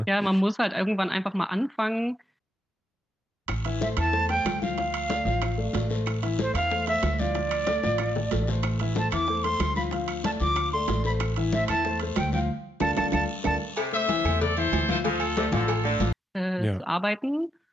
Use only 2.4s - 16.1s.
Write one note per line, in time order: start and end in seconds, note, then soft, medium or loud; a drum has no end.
3.48 3.93 A1 medium
3.48 high bongo medium
3.48 high conga soft
3.48 high timbale medium
3.48 long guiro medium
3.48 claves medium
3.65 3.78 E3 medium
3.65 3.78 E4 medium
3.65 3.78 E5 medium
3.65 high conga soft
3.65 high timbale medium
3.81 3.94 A3 medium
3.81 3.94 A4 medium
3.81 3.94 C5 medium
3.81 3.88 E5 medium
3.81 high bongo medium
3.81 high conga medium
3.81 low timbale medium
3.81 short guiro medium
3.97 4.42 E2 medium
3.97 4.10 E3 medium
3.97 4.10 E4 medium
3.97 4.10 E5 medium
3.97 4.28 A5 loud
3.97 high bongo soft
3.97 high conga soft
3.97 high timbale loud
3.97 short guiro medium
3.97 claves medium
4.13 4.26 A3 medium
4.13 4.26 A4 medium
4.13 4.26 C5 medium
4.13 high bongo medium
4.13 high conga soft
4.13 long guiro medium
4.29 4.56 A3 medium
4.29 4.56 A4 medium
4.29 4.56 C5 medium
4.29 4.59 G5 loud
4.29 high bongo soft
4.29 high conga soft
4.29 high timbale medium
4.45 5.20 D2 medium
4.45 high bongo soft
4.45 low bongo medium
4.45 high conga medium
4.45 high timbale loud
4.45 low timbale medium
4.45 short guiro medium
4.45 claves medium
4.62 4.75 F3 medium
4.62 4.75 F4 medium
4.62 5.86 F5 medium
4.62 4.75 F5 medium
4.62 high bongo soft
4.62 high conga medium
4.62 short guiro medium
4.78 5.04 F3 medium
4.78 5.04 F4 medium
4.78 5.04 F5 medium
4.78 high bongo medium
4.78 high conga soft
4.78 high timbale medium
4.78 long guiro medium
4.94 high conga soft
4.94 high timbale medium
4.94 claves medium
5.10 5.23 A3 medium
5.10 5.24 A4 medium
5.10 5.24 D5 medium
5.10 high bongo medium
5.10 high conga medium
5.10 high timbale medium
5.10 low timbale medium
5.10 short guiro medium
5.25 5.70 A1 loud
5.25 5.52 F3 medium
5.25 5.52 F4 medium
5.25 5.52 F5 medium
5.25 high bongo soft
5.25 high conga soft
5.25 short guiro medium
5.42 high bongo medium
5.42 high conga soft
5.42 high timbale loud
5.42 long guiro medium
5.42 claves medium
5.58 5.71 A3 medium
5.58 5.71 A4 medium
5.58 5.71 D5 medium
5.58 high bongo soft
5.58 high conga soft
5.73 6.48 A1 medium
5.73 5.87 A3 medium
5.73 5.87 A4 medium
5.73 5.88 D5 medium
5.73 high bongo soft
5.73 low bongo medium
5.73 high conga soft
5.73 high timbale medium
5.73 low timbale medium
5.73 short guiro medium
5.90 6.17 A3 medium
5.90 6.17 A4 medium
5.90 6.17 C5 medium
5.90 high bongo soft
5.90 short guiro medium
6.06 high bongo medium
6.06 high conga soft
6.06 high timbale medium
6.06 long guiro medium
6.06 claves medium
6.23 6.36 E3 medium
6.23 6.36 E4 medium
6.23 6.36 E5 medium
6.23 high conga soft
6.23 high timbale medium
6.38 6.51 A3 medium
6.38 6.52 A4 medium
6.38 6.52 C5 medium
6.38 6.55 C5 medium
6.38 high bongo medium
6.38 high conga medium
6.38 low timbale medium
6.38 short guiro medium
6.54 6.99 E2 medium
6.54 6.68 E3 medium
6.54 6.68 E4 medium
6.54 6.68 E5 medium
6.54 6.85 F5 loud
6.54 high bongo soft
6.54 high conga soft
6.54 high timbale medium
6.54 short guiro medium
6.54 claves medium
6.71 6.84 A3 medium
6.71 6.84 A4 medium
6.71 6.85 C5 medium
6.71 high bongo medium
6.71 high conga soft
6.71 long guiro medium
6.87 7.13 A3 medium
6.87 7.14 A4 medium
6.87 7.14 C5 medium
6.87 7.21 E5 loud
6.87 high bongo soft
6.87 high conga soft
6.87 high timbale medium
7.02 7.78 D2 loud
7.02 high bongo soft
7.02 low bongo medium
7.02 high conga medium
7.02 high timbale loud
7.02 low timbale medium
7.02 short guiro medium
7.02 claves medium
7.19 7.33 F3 medium
7.19 7.33 F4 medium
7.19 8.48 D5 medium
7.19 7.33 F5 medium
7.19 high bongo soft
7.19 high conga medium
7.19 short guiro medium
7.35 7.62 F3 medium
7.35 7.62 F4 medium
7.35 7.62 F5 medium
7.35 high bongo medium
7.35 high conga soft
7.35 high timbale medium
7.35 long guiro medium
7.51 high conga soft
7.51 high timbale medium
7.51 claves medium
7.67 7.81 A3 medium
7.67 7.81 A4 medium
7.67 7.81 D5 medium
7.67 high bongo medium
7.67 high conga medium
7.67 high timbale medium
7.67 low timbale medium
7.67 short guiro medium
7.83 8.28 A1 medium
7.83 8.10 F3 medium
7.83 8.10 F4 medium
7.83 8.11 F5 medium
7.83 high bongo loud
7.83 high conga soft
7.83 short guiro medium
7.98 high bongo medium
7.98 high conga soft
7.98 high timbale medium
7.98 long guiro medium
7.98 claves medium
8.15 8.29 A3 medium
8.15 8.29 A4 medium
8.15 8.29 D5 medium
8.15 low bongo loud
8.15 high conga soft
8.31 9.06 A1 loud
8.31 8.45 A3 medium
8.31 8.45 A4 medium
8.31 8.46 D5 medium
8.31 high conga soft
8.31 high timbale medium
8.31 low timbale medium
8.31 short guiro medium
8.47 8.74 A3 medium
8.47 8.74 A4 medium
8.47 8.75 C5 medium
8.47 low bongo medium
8.47 short guiro medium
8.63 high bongo medium
8.63 high conga soft
8.63 high timbale loud
8.63 long guiro medium
8.63 claves medium
8.80 8.94 E3 medium
8.80 8.94 E4 medium
8.80 8.94 E5 medium
8.80 high conga soft
8.80 high timbale medium
8.95 9.09 A3 medium
8.95 9.09 A4 medium
8.95 9.10 C5 medium
8.95 9.12 A5 medium
8.95 high bongo medium
8.95 high conga medium
8.95 low timbale medium
8.95 short guiro medium
9.11 9.57 E2 medium
9.11 9.25 E3 medium
9.11 9.25 E4 medium
9.11 9.26 E5 medium
9.11 9.45 D6 loud
9.11 high bongo soft
9.11 high conga soft
9.11 high timbale medium
9.11 short guiro medium
9.11 claves medium
9.27 9.42 A3 medium
9.27 9.42 A4 medium
9.27 9.42 C5 medium
9.27 high bongo medium
9.27 high conga soft
9.27 long guiro medium
9.44 9.71 A3 medium
9.44 9.71 A4 medium
9.44 9.71 C5 medium
9.44 9.76 C6 medium
9.44 high bongo soft
9.44 high conga soft
9.44 high timbale medium
9.59 10.35 D2 loud
9.59 high bongo soft
9.59 low bongo medium
9.59 high conga medium
9.59 high timbale loud
9.59 low timbale medium
9.59 short guiro medium
9.59 claves medium
9.75 9.90 F3 medium
9.75 9.90 F4 medium
9.75 9.90 F5 medium
9.75 9.82 B5 medium
9.75 high bongo soft
9.75 high conga medium
9.75 short guiro medium
9.91 10.19 F3 medium
9.91 10.19 F4 medium
9.91 10.19 F5 medium
9.91 high bongo medium
9.91 high conga soft
9.91 high timbale medium
9.91 long guiro medium
10.08 high conga soft
10.08 high timbale medium
10.08 claves medium
10.24 10.38 A3 medium
10.24 10.38 A4 medium
10.24 10.38 D5 medium
10.24 10.31 A5 medium
10.24 high bongo medium
10.24 high conga medium
10.24 high timbale medium
10.24 low timbale medium
10.24 short guiro medium
10.40 10.85 D2 medium
10.40 10.67 F3 medium
10.40 10.67 F4 medium
10.40 10.68 F5 medium
10.40 10.70 D6 loud
10.40 high bongo soft
10.40 high conga soft
10.40 short guiro medium
10.56 high bongo medium
10.56 high conga soft
10.56 high timbale medium
10.56 long guiro medium
10.56 claves medium
10.73 10.86 A3 medium
10.73 10.87 A4 medium
10.73 10.87 D5 medium
10.73 11.03 C6 loud
10.73 high bongo soft
10.73 high conga soft
10.88 11.63 A1 loud
10.88 11.02 A3 medium
10.88 11.02 A4 medium
10.88 11.02 D5 medium
10.88 high bongo soft
10.88 low bongo medium
10.88 high conga soft
10.88 high timbale medium
10.88 low timbale medium
10.88 short guiro medium
11.04 11.31 A3 medium
11.04 11.31 A4 medium
11.04 11.31 C5 medium
11.04 11.12 B5 medium
11.04 high bongo soft
11.04 short guiro medium
11.20 high bongo medium
11.20 high conga soft
11.20 high timbale loud
11.20 long guiro medium
11.20 claves medium
11.36 11.50 E3 medium
11.36 11.50 E4 medium
11.36 11.50 E5 medium
11.36 high conga soft
11.36 high timbale medium
11.52 11.66 A3 medium
11.52 11.66 A4 medium
11.52 11.66 C5 medium
11.52 11.68 E5 loud
11.52 high bongo medium
11.52 high conga medium
11.52 low timbale medium
11.52 short guiro medium
11.68 12.13 E2 medium
11.68 11.82 E3 medium
11.68 11.82 E4 medium
11.68 11.83 E5 medium
11.68 11.98 A5 loud
11.68 high bongo soft
11.68 high conga soft
11.68 high timbale loud
11.68 short guiro medium
11.68 claves medium
11.85 11.98 A3 medium
11.85 11.98 A4 medium
11.85 11.99 C5 medium
11.85 high bongo medium
11.85 high conga soft
11.85 long guiro medium
11.99 12.28 A3 medium
11.99 12.28 A4 medium
11.99 12.28 C5 medium
11.99 high bongo soft
11.99 high conga soft
11.99 high timbale medium
12.16 12.46 D2 loud
12.16 12.32 G5 medium
12.16 high bongo soft
12.16 low bongo medium
12.16 high conga medium
12.16 high timbale loud
12.16 low timbale medium
12.16 short guiro medium
12.16 claves medium
12.32 12.47 F3 medium
12.32 12.47 F4 medium
12.32 12.47 F5 medium
12.32 12.39 G5 medium
12.32 high bongo soft
12.32 high conga medium
12.32 short guiro medium
12.80 12.93 D2 medium
12.80 12.91 F4 loud
12.80 12.92 A4 loud
12.80 12.91 D5 medium
12.80 12.91 A5 medium
12.80 low bongo loud
12.80 high conga medium
12.80 high timbale loud
12.80 long guiro loud
12.80 claves medium
12.96 13.09 D2 medium
12.96 13.08 F4 loud
12.96 13.07 A4 medium
12.96 13.08 D5 medium
12.96 13.07 A5 medium
12.96 low bongo loud
12.96 high conga loud
12.96 high timbale loud
12.96 long guiro medium
12.96 claves medium
13.12 13.25 D2 loud
13.12 13.23 F4 loud
13.12 13.23 A4 loud
13.12 13.23 D5 medium
13.12 13.24 A5 loud
13.12 low bongo medium
13.12 high conga medium
13.12 high timbale loud
13.12 long guiro loud
13.12 claves loud
13.44 13.57 D2 loud
13.44 13.55 F4 medium
13.44 13.54 A4 loud
13.44 13.55 D5 medium
13.44 13.56 A5 loud
13.44 low bongo medium
13.44 high conga medium
13.44 high timbale loud
13.44 long guiro loud
13.44 claves loud
13.77 14.47 C3 medium
13.77 cowbell loud
13.77 high conga soft
13.77 low agogo loud
13.77 long guiro medium
13.77 claves medium
13.92 14.06 A3 medium
13.92 14.06 A4 medium
13.92 14.06 C5 medium
13.92 14.38 C5 medium
13.92 14.38 E5 loud
13.92 cowbell medium
13.92 high conga soft
14.08 14.21 E3 medium
14.08 14.22 E4 medium
14.08 14.22 E5 medium
14.08 cowbell medium
14.08 high conga medium
14.08 low agogo medium
14.08 short guiro medium
14.24 14.69 E2 loud
14.24 14.51 A3 medium
14.24 14.51 A4 medium
14.24 14.51 C5 medium
14.24 high conga soft
14.24 low conga medium
14.24 low agogo loud
14.24 short guiro medium
14.24 claves medium
14.41 14.56 A4 medium
14.41 14.56 D5 loud
14.41 cowbell loud
14.41 high conga soft
14.41 low conga medium
14.41 long guiro medium
14.57 14.83 E3 medium
14.57 14.84 E4 loud
14.57 14.87 A4 medium
14.57 14.87 C5 loud
14.57 14.84 E5 loud
14.57 high conga soft
14.57 low agogo medium
14.72 15.47 D2 loud
14.72 cowbell medium
14.72 high conga soft
14.72 low timbale medium
14.72 low agogo loud
14.72 short guiro medium
14.72 claves medium
14.88 14.97 E3 medium
14.88 15.02 F3 medium
14.88 15.02 F4 medium
14.88 14.97 A4 medium
14.88 14.97 C5 loud
14.88 15.02 F5 medium
14.88 high conga medium
14.88 short guiro medium
15.04 15.21 F3 loud
15.04 15.31 F3 medium
15.04 15.31 F4 medium
15.04 15.50 F4 medium
15.04 15.50 A4 loud
15.04 15.32 F5 medium
15.04 cowbell loud
15.04 low agogo medium
15.04 long guiro medium
15.20 high conga soft
15.20 low agogo loud
15.20 claves medium
15.37 15.45 C3 medium
15.37 15.50 A3 medium
15.37 15.50 A4 medium
15.37 15.50 D5 medium
15.37 cowbell medium
15.37 high conga loud
15.37 short guiro medium
15.52 15.97 A1 loud
15.52 15.70 D3 medium
15.52 15.79 F3 medium
15.52 15.79 F4 medium
15.52 16.13 F4 medium
15.52 16.13 A4 medium
15.52 15.79 F5 medium
15.52 high conga loud
15.52 low agogo medium
15.52 short guiro medium
15.68 cowbell loud
15.68 high conga soft
15.68 low agogo loud
15.68 long guiro medium
15.68 claves medium
15.84 16.10 D3 medium
15.84 15.98 A3 medium
15.84 15.98 A4 medium
15.84 15.98 D5 medium
15.84 high conga soft
16.00 16.13 A1 loud
16.00 16.13 F3 medium
16.00 16.13 F4 medium
16.00 16.13 F5 medium
16.00 cowbell medium
16.00 high conga medium
16.00 low timbale medium
16.00 low agogo medium
16.00 short guiro medium